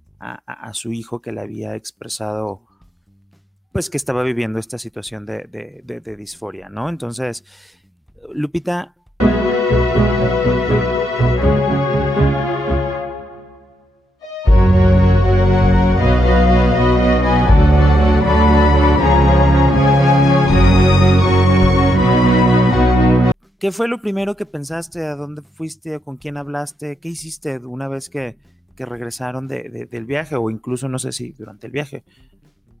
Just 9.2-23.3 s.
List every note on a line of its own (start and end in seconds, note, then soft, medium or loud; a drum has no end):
9.20 9.29 B1 soft
9.20 9.30 B2 medium
9.20 9.44 G#3 medium
9.20 12.15 F#4 soft
9.20 11.40 B4 soft
9.20 11.40 E5 soft
9.70 9.79 B1 soft
9.70 9.78 B2 soft
9.70 9.78 G#3 soft
9.94 10.02 B1 soft
9.94 10.03 B2 medium
9.94 10.18 G#3 medium
10.19 10.27 B1 soft
10.19 10.28 B2 soft
10.19 10.28 F#3 soft
10.44 10.52 B1 soft
10.44 10.53 B2 soft
10.44 10.53 G#3 soft
10.69 10.77 B1 soft
10.69 10.78 B2 medium
10.69 10.92 G#3 soft
11.18 11.27 B1 soft
11.18 11.27 B2 soft
11.18 11.26 G#3 soft
11.43 11.51 C#2 medium
11.43 11.51 C#3 soft
11.43 11.66 G#3 soft
11.43 12.91 G#4 soft
11.43 12.91 C#5 soft
11.68 11.77 C#2 soft
11.68 11.77 C#3 soft
11.68 11.76 F#3 soft
11.93 12.03 C#2 soft
11.93 12.01 C#3 soft
11.93 12.01 G#3 soft
12.17 12.28 C#2 soft
12.17 12.27 C#3 soft
12.17 12.41 G#3 soft
12.17 12.94 F4 soft
12.69 12.79 C#2 soft
12.69 12.78 C#3 soft
12.69 12.77 G#3 soft
14.22 14.46 D#5 soft
14.47 15.15 F#1 soft
14.47 15.15 F#2 soft
14.47 14.73 F#3 soft
14.47 14.72 F#4 soft
14.47 14.71 A#4 soft
14.47 14.71 C#5 soft
14.47 15.24 C#5 soft
14.47 taiko soft
14.47 sub drop soft
14.72 14.98 F#3 soft
14.72 14.98 F#4 soft
14.72 14.97 A#4 soft
14.72 14.98 C#5 soft
14.98 15.23 F#3 soft
14.98 15.24 F#4 soft
14.98 15.22 A#4 soft
14.98 15.23 C#5 soft
15.24 15.91 F#1 soft
15.24 15.90 F#2 soft
15.24 15.48 F#3 soft
15.24 15.48 F#4 soft
15.24 15.48 A#4 soft
15.24 15.48 C#5 soft
15.24 15.99 F#5 medium
15.49 15.73 F#3 soft
15.49 15.73 F#4 soft
15.49 15.72 A#4 soft
15.49 15.72 C#5 soft
15.62 taiko soft
15.73 15.99 F#3 soft
15.73 15.99 F#4 soft
15.73 15.98 A#4 soft
15.73 15.98 C#5 soft
15.98 16.65 B1 soft
15.98 16.65 B2 soft
15.98 16.24 F#3 soft
15.98 16.24 F#4 soft
15.98 16.22 B4 soft
15.98 16.23 D#5 soft
15.98 16.74 F5 medium
16.24 16.49 F#3 soft
16.24 16.49 F#4 soft
16.24 16.47 B4 soft
16.24 16.47 D#5 soft
16.48 16.74 F#3 soft
16.48 16.74 F#4 soft
16.48 16.73 B4 soft
16.48 16.73 D#5 soft
16.74 17.40 B1 soft
16.74 17.40 B2 soft
16.74 16.99 F#3 soft
16.74 16.99 F#4 soft
16.74 16.98 B4 soft
16.74 16.98 D#5 soft
16.74 17.24 D#5 medium
16.99 17.24 F#3 soft
16.99 17.24 F#4 soft
16.99 17.22 B4 soft
16.99 17.22 D#5 soft
17.23 17.48 F#3 soft
17.23 17.48 F#4 soft
17.23 17.48 B4 soft
17.23 17.48 D#5 soft
17.23 17.48 G#5 soft
17.49 18.16 D2 medium
17.49 18.16 D3 medium
17.49 17.74 F#3 soft
17.49 17.74 F#4 soft
17.49 17.74 A4 soft
17.49 17.73 D5 soft
17.49 18.25 F#5 medium
17.49 taiko soft
17.75 17.99 F#3 soft
17.75 17.99 F#4 soft
17.75 17.99 A4 soft
17.75 17.99 D5 soft
18.00 18.23 F#3 soft
18.00 18.23 F#4 soft
18.00 18.25 A4 soft
18.00 18.25 D5 soft
18.24 18.91 D2 soft
18.24 18.91 D3 medium
18.24 18.48 F#3 soft
18.24 18.48 F#4 soft
18.24 18.50 A4 soft
18.24 18.50 D5 soft
18.24 18.98 B5 medium
18.49 18.73 F#3 soft
18.49 18.73 F#4 soft
18.49 18.75 A4 soft
18.49 18.75 D5 soft
18.74 18.99 F#3 soft
18.74 18.99 F#4 soft
18.74 19.00 A4 soft
18.74 19.00 D5 soft
18.99 19.65 C#2 medium
18.99 19.65 C#3 medium
18.99 19.23 F3 soft
18.99 19.23 C#4 soft
18.99 19.24 G#4 soft
18.99 19.24 C#5 soft
18.99 19.74 A#5 medium
19.24 19.48 F3 soft
19.24 19.48 C#4 soft
19.24 19.49 G#4 soft
19.24 19.50 C#5 soft
19.49 19.73 F3 soft
19.49 19.73 C#4 soft
19.49 19.74 G#4 soft
19.49 19.74 C#5 soft
19.73 20.40 C#2 medium
19.73 20.41 C#3 medium
19.73 19.97 F3 soft
19.73 19.98 C#4 medium
19.73 19.99 G#4 medium
19.73 19.99 C#5 soft
19.73 20.48 G#5 medium
19.98 20.23 F3 soft
19.98 20.23 C#4 soft
19.98 20.24 G#4 soft
19.98 20.24 C#5 soft
20.24 20.49 F3 soft
20.24 20.48 C#4 soft
20.24 20.50 G#4 soft
20.24 20.50 C#5 soft
20.49 21.15 F#1 medium
20.49 21.15 F#2 medium
20.49 20.74 F#3 soft
20.49 20.74 C#4 soft
20.49 20.74 F#4 soft
20.49 20.74 A#4 soft
20.49 21.24 D#6 medium
20.49 taiko soft
20.75 20.99 F#3 soft
20.75 20.99 C#4 soft
20.75 20.98 F#4 soft
20.75 20.99 A#4 soft
21.00 21.23 F#3 soft
21.00 21.23 C#4 soft
21.00 21.24 F#4 soft
21.00 21.24 A#4 soft
21.23 21.89 F#1 medium
21.23 21.89 F#2 medium
21.23 21.48 F#3 soft
21.23 21.48 C#4 soft
21.23 21.48 F#4 soft
21.23 21.48 A#4 soft
21.23 21.98 C#6 medium
21.49 21.73 F#3 soft
21.49 21.73 C#4 soft
21.49 21.72 F#4 soft
21.49 21.72 A#4 soft
21.62 taiko soft
21.73 21.97 F#3 soft
21.73 21.99 C#4 soft
21.73 21.98 F#4 soft
21.73 21.98 A#4 soft
21.97 22.64 B1 medium
21.97 22.64 B2 medium
21.97 22.23 F#3 medium
21.97 22.23 D#4 soft
21.97 22.23 F#4 soft
21.97 22.22 B4 soft
21.97 22.70 B5 medium
22.23 22.48 F#3 soft
22.23 22.48 D#4 soft
22.23 22.47 F#4 soft
22.23 22.47 B4 soft
22.48 22.72 F#3 soft
22.48 22.73 D#4 soft
22.48 22.71 F#4 soft
22.48 22.71 B4 soft
22.72 23.32 B1 soft
22.72 23.32 B2 soft
22.72 22.97 F#3 soft
22.72 22.97 D#4 soft
22.72 22.96 F#4 soft
22.72 22.96 B4 soft
22.72 22.97 F#5 medium
22.97 23.22 F#3 soft
22.97 23.22 D#4 soft
22.97 23.21 F#4 soft
22.97 23.21 B4 soft
23.22 23.32 F#3 soft
23.22 23.32 D#4 soft
23.22 23.32 F#4 soft
23.22 23.32 B4 soft
23.22 23.32 F#5 soft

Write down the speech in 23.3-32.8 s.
¿Qué fue lo primero que pensaste? ¿A dónde fuiste? ¿Con quién hablaste? ¿Qué hiciste una vez que, regresaron del viaje o incluso no sé si durante el viaje?